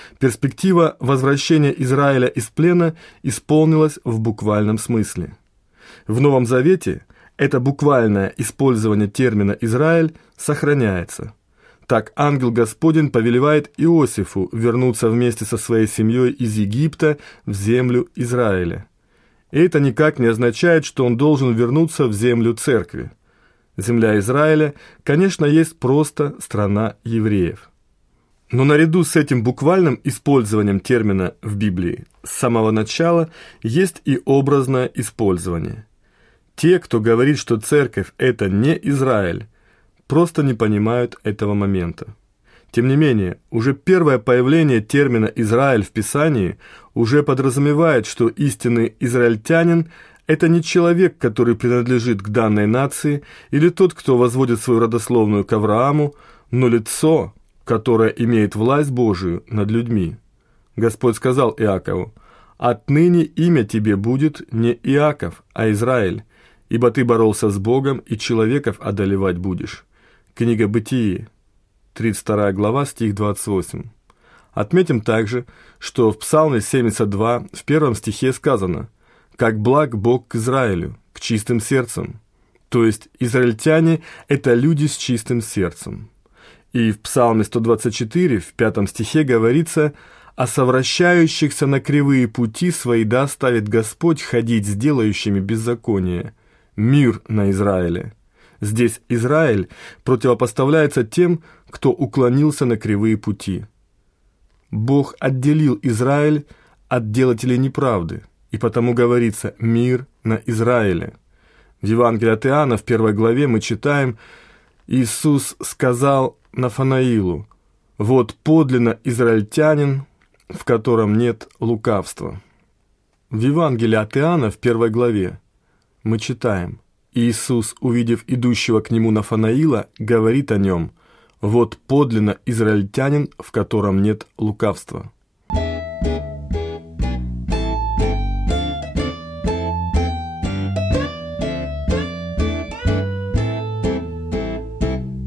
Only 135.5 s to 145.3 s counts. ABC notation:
X:1
M:4/4
L:1/8
Q:"Swing" 1/4=123
K:Am
V:1 name="Steel-string acoustic guitar"
e3 z4 z | a2 g2 f e d2 | a2 g2 f e d2 | e2 d2 d B3 |
A6 z2 |]
V:2 name="Steel-string acoustic guitar"
[E,B,D^G] z [E,B,DG] z [E,B,DG] z [E,B,DG] z | [E,G,CEA] z [E,G,CEA] z [D,F,CDA] z [D,F,CDA] z | [F,CEA] z [F,CEA] z [D,F,B,DG] z [D,F,B,DG] z | [D,F,CDA] z [D,F,CDA] z [E,A,DEA] z [E,A,DEA] z |
[E,G,CEA] z [E,G,CEA] z [E,G,CEA] z [E,G,CEA] z |]
V:3 name="Steel-string acoustic guitar"
z8 | [E,G,CEA] z [E,G,CEA] z [D,F,CDA] z [D,F,CDA] z | [F,CEA] z [F,CEA] z [D,F,B,DG] z [D,F,B,DG] z | [D,F,CDA] z [D,F,CDA] z [E,A,DEA] z [E,A,DEA] z |
[E,G,CEA] z [E,G,CEA] z [E,G,CEA] z [E,G,CEA] z |]
V:4 name="Upright bass" clef=bass
E,,2 D,,2 E,,2 B,,,2 | A,,,2 G,,,2 D,,2 E,,2 | F,,2 E,,2 G,,2 E,,2 | D,,2 F,,2 E,, z G,,2 |
A,,2 E,,2 A,,,2 C,,2 |]